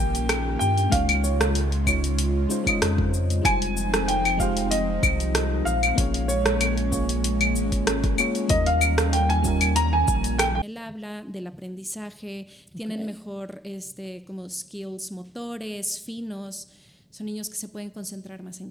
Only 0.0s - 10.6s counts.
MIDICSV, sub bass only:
0, 0, Header, 1, 2, 480
1, 0, Start_track
1, 0, Tempo, 631579
1, 702, Time_signature, 4, 2, 24, 8
1, 8072, End_track
2, 0, Start_track
2, 0, Title_t, "Sub bass"
2, 0, Program_c, 0, 38
2, 0, Note_on_c, 0, 34, 83
2, 431, Note_off_c, 0, 34, 0
2, 465, Note_on_c, 0, 43, 109
2, 665, Note_off_c, 0, 43, 0
2, 702, Note_on_c, 0, 37, 102
2, 1871, Note_off_c, 0, 37, 0
2, 2140, Note_on_c, 0, 41, 94
2, 2590, Note_off_c, 0, 41, 0
2, 2621, Note_on_c, 0, 29, 101
2, 3791, Note_off_c, 0, 29, 0
2, 3824, Note_on_c, 0, 36, 90
2, 4272, Note_off_c, 0, 36, 0
2, 4302, Note_on_c, 0, 34, 102
2, 4503, Note_off_c, 0, 34, 0
2, 4543, Note_on_c, 0, 34, 96
2, 5746, Note_on_c, 0, 32, 80
2, 5757, Note_off_c, 0, 34, 0
2, 6193, Note_off_c, 0, 32, 0
2, 6462, Note_on_c, 0, 39, 103
2, 7631, Note_off_c, 0, 39, 0
2, 7662, Note_on_c, 0, 34, 87
2, 8072, Note_off_c, 0, 34, 0
2, 8072, End_track
0, 0, End_of_file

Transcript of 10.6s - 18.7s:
el habla, del aprendizaje, tienen mejor este, como skills motores, finos, son niños que se pueden concentrar más en